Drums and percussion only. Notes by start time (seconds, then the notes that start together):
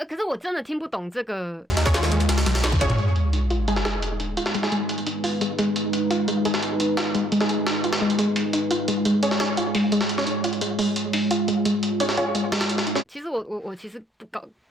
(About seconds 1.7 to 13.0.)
1.77 snare, closed hi-hat
1.86 kick, snare, closed hi-hat
1.94 snare, closed hi-hat
2.03 snare, closed hi-hat
2.12 closed hi-hat
2.20 closed hi-hat
2.29 snare, closed hi-hat
2.38 snare, closed hi-hat
2.46 snare, closed hi-hat, high tom
2.55 snare, closed hi-hat
2.64 snare, closed hi-hat
2.72 kick, closed hi-hat, mid tom
2.81 kick, closed hi-hat
2.90 closed hi-hat, mid tom
2.98 closed hi-hat
3.16 closed hi-hat
3.33 closed hi-hat
3.50 closed hi-hat
3.68 closed hi-hat
3.76 snare
3.85 snare, closed hi-hat
4.02 closed hi-hat
4.20 closed hi-hat, open hi-hat
4.37 closed hi-hat
4.46 snare
4.54 closed hi-hat
4.63 snare
4.72 closed hi-hat
4.89 closed hi-hat
4.98 closed hi-hat
5.07 closed hi-hat
5.24 open hi-hat
5.41 closed hi-hat
5.58 closed hi-hat, open hi-hat
5.76 closed hi-hat
5.93 closed hi-hat
6.11 closed hi-hat
6.28 closed hi-hat
6.45 closed hi-hat
6.54 snare
6.63 closed hi-hat
6.80 closed hi-hat
6.97 snare, closed hi-hat, open hi-hat
7.15 closed hi-hat
7.32 closed hi-hat
7.41 snare
7.49 closed hi-hat
7.67 snare, closed hi-hat
7.84 closed hi-hat
7.93 snare, closed hi-hat
8.10 closed hi-hat
8.19 closed hi-hat
8.36 closed hi-hat, open hi-hat
8.53 closed hi-hat
8.71 closed hi-hat
8.88 closed hi-hat
9.05 closed hi-hat
9.23 closed hi-hat
9.31 snare
9.40 snare, closed hi-hat
9.57 closed hi-hat
9.75 closed hi-hat, open hi-hat
9.92 closed hi-hat
10.01 snare
10.09 closed hi-hat
10.18 snare
10.27 closed hi-hat
10.44 closed hi-hat
10.53 closed hi-hat
10.61 closed hi-hat
10.79 open hi-hat
10.96 closed hi-hat
11.13 closed hi-hat, open hi-hat
11.31 closed hi-hat
11.48 closed hi-hat
11.65 closed hi-hat
11.83 closed hi-hat
12.00 closed hi-hat
12.09 snare
12.17 closed hi-hat
12.35 closed hi-hat
12.52 snare, closed hi-hat, open hi-hat
12.61 snare, closed hi-hat
12.69 closed hi-hat
12.78 snare
12.87 closed hi-hat
12.95 snare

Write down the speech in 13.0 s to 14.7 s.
其实我我我其实不搞